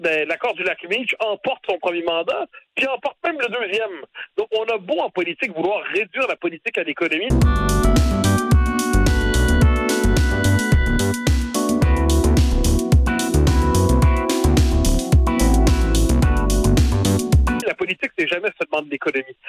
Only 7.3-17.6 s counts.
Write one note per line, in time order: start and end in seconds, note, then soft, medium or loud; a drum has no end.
7.40 7.79 G1 loud
7.40 9.03 A3 medium
7.40 9.03 B3 medium
7.40 7.81 D4 medium
7.40 9.04 D4 medium
7.40 9.04 F#4 medium
7.40 kick loud
7.40 closed hi-hat soft
7.56 closed hi-hat soft
7.69 open hi-hat loud
7.83 7.94 G1 medium
7.83 8.22 E4 medium
7.83 closed hi-hat soft
7.83 high conga medium
7.96 kick loud
7.96 snare loud
7.96 closed hi-hat soft
8.11 8.22 G2 medium
8.11 closed hi-hat soft
8.24 8.36 G2 loud
8.24 8.45 G4 medium
8.24 open hi-hat loud
8.24 high conga medium
8.38 closed hi-hat soft
8.45 8.54 G4 medium
8.51 9.06 F#4 loud
8.51 kick loud
8.51 closed hi-hat soft
8.66 closed hi-hat soft
8.66 high conga medium
8.79 open hi-hat loud
8.93 9.30 G1 medium
8.93 closed hi-hat soft
9.06 9.58 A3 medium
9.06 9.59 B3 medium
9.06 9.59 D4 medium
9.06 9.59 F#4 medium
9.06 9.64 B4 loud
9.06 kick medium
9.06 snare loud
9.06 closed hi-hat soft
9.06 high conga medium
9.21 closed hi-hat soft
9.34 9.46 B1 medium
9.34 open hi-hat loud
9.48 9.59 D1 medium
9.48 closed hi-hat soft
9.48 high conga medium
9.61 10.96 A3 medium
9.61 10.96 B3 medium
9.61 10.96 D4 medium
9.61 10.97 F#4 medium
9.61 9.89 A4 loud
9.61 kick loud
9.61 closed hi-hat soft
9.76 closed hi-hat soft
9.89 11.51 B4 loud
9.89 snare medium
9.89 open hi-hat loud
10.03 10.14 G1 medium
10.03 closed hi-hat soft
10.03 high conga medium
10.17 kick loud
10.17 snare loud
10.17 closed hi-hat soft
10.31 10.42 G2 medium
10.31 closed hi-hat soft
10.44 10.56 G2 loud
10.44 open hi-hat loud
10.59 open hi-hat medium
10.72 10.84 D1 medium
10.72 kick loud
10.72 closed hi-hat soft
10.86 10.97 D1 loud
10.86 closed hi-hat soft
10.86 high conga medium
10.99 11.11 G2 medium
10.99 open hi-hat loud
11.14 closed hi-hat soft
11.26 kick loud
11.26 snare loud
11.26 closed hi-hat soft
11.26 high conga medium
11.41 closed hi-hat soft
11.54 11.79 A3 medium
11.54 11.79 B3 medium
11.54 11.79 D4 medium
11.54 11.79 F#4 medium
11.54 open hi-hat loud
11.69 closed hi-hat soft
11.69 high conga medium
11.81 12.20 D2 loud
11.81 12.03 C4 loud
11.81 13.44 C4 medium
11.81 12.03 E4 medium
11.81 13.44 E4 medium
11.81 12.03 F#4 medium
11.81 13.45 F#4 medium
11.81 13.44 B4 medium
11.81 12.03 B4 loud
11.81 kick loud
11.81 closed hi-hat soft
11.97 closed hi-hat soft
12.10 open hi-hat medium
12.24 12.34 D2 medium
12.24 muted clean electric guitar stroke medium
12.24 closed hi-hat soft
12.24 high conga medium
12.37 muted clean electric guitar stroke soft
12.37 kick loud
12.37 snare loud
12.37 closed hi-hat soft
12.51 12.62 D1 medium
12.51 muted clean electric guitar stroke medium
12.51 closed hi-hat soft
12.64 12.76 D1 loud
12.64 muted clean electric guitar stroke soft
12.64 open hi-hat loud
12.64 high conga medium
12.64 low conga medium
12.79 closed hi-hat soft
12.92 kick loud
12.92 closed hi-hat soft
13.06 13.27 C4 medium
13.06 13.27 E4 loud
13.06 13.27 F#4 medium
13.06 13.27 B4 loud
13.06 closed hi-hat soft
13.06 high conga medium
13.06 low conga medium
13.19 open hi-hat loud
13.34 13.70 D2 medium
13.34 closed hi-hat soft
13.47 13.75 C4 medium
13.47 13.99 C4 medium
13.47 13.99 E4 medium
13.47 13.75 E4 medium
13.47 13.75 F#4 medium
13.47 13.99 F#4 medium
13.47 13.99 B4 medium
13.47 13.75 B4 medium
13.47 kick medium
13.47 snare loud
13.47 closed hi-hat soft
13.47 high conga medium
13.62 closed hi-hat soft
13.62 low conga medium
13.74 13.86 F#2 medium
13.74 open hi-hat loud
13.89 14.00 C2 medium
13.89 closed hi-hat soft
13.89 high conga medium
14.02 14.23 C4 loud
14.02 15.37 C4 medium
14.02 15.37 E4 medium
14.02 14.23 E4 medium
14.02 14.23 F#4 loud
14.02 15.37 F#4 medium
14.02 14.23 B4 loud
14.02 kick loud
14.02 closed hi-hat soft
14.17 closed hi-hat soft
14.29 snare medium
14.29 open hi-hat medium
14.44 14.55 D2 medium
14.44 muted clean electric guitar stroke medium
14.44 closed hi-hat soft
14.44 high conga medium
14.57 muted clean electric guitar stroke soft
14.57 kick medium
14.57 snare loud
14.57 closed hi-hat soft
14.71 14.82 D1 medium
14.71 muted clean electric guitar stroke medium
14.71 closed hi-hat soft
14.85 14.96 D1 loud
14.85 muted clean electric guitar stroke soft
14.85 open hi-hat loud
14.85 low conga medium
14.99 open hi-hat medium
15.12 kick loud
15.12 closed hi-hat soft
15.26 15.47 C4 medium
15.26 15.47 E4 medium
15.26 15.47 F#4 medium
15.26 15.47 B4 loud
15.26 closed hi-hat soft
15.26 high conga medium
15.26 low conga medium
15.39 16.05 A1 medium
15.39 16.19 C4 medium
15.39 16.20 E4 medium
15.39 16.20 F#4 medium
15.39 open hi-hat medium
15.54 closed hi-hat soft
15.67 15.95 C4 medium
15.67 15.95 E4 medium
15.67 15.95 F#4 medium
15.67 15.95 B4 medium
15.67 kick medium
15.67 snare loud
15.67 closed hi-hat soft
15.67 high conga medium
15.81 closed hi-hat soft
15.81 low conga medium
15.95 open hi-hat loud
16.09 16.20 C2 loud
16.09 closed hi-hat soft
16.09 high conga medium
16.22 16.60 G1 medium
16.22 17.62 A3 medium
16.22 17.62 B3 medium
16.22 17.62 D4 medium
16.22 16.43 F#4 loud
16.22 17.62 F#4 medium
16.22 16.43 A4 medium
16.22 16.43 B4 medium
16.22 kick loud
16.22 closed hi-hat medium
16.37 closed hi-hat soft
16.50 open hi-hat medium
16.64 16.75 G1 medium
16.64 muted clean electric guitar stroke medium
16.64 closed hi-hat medium
16.64 high conga medium
16.77 muted clean electric guitar stroke soft
16.77 kick medium
16.77 snare loud
16.77 closed hi-hat medium
16.91 17.02 G2 medium
16.91 muted clean electric guitar stroke medium
16.91 closed hi-hat soft
17.05 17.17 G2 loud
17.05 muted clean electric guitar stroke soft
17.05 open hi-hat loud
17.05 high conga medium
17.05 low conga medium
17.19 closed hi-hat medium
17.32 kick loud
17.32 closed hi-hat medium
17.47 17.62 F#4 medium
17.47 17.62 A4 medium
17.47 17.62 B4 loud
17.47 closed hi-hat soft
17.47 high conga medium
17.47 low conga medium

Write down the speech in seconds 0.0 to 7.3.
Ben, l'accord du lac Meach emporte son premier mandat, puis emporte même le deuxième. Donc, on a beau en politique vouloir réduire la politique à l'économie.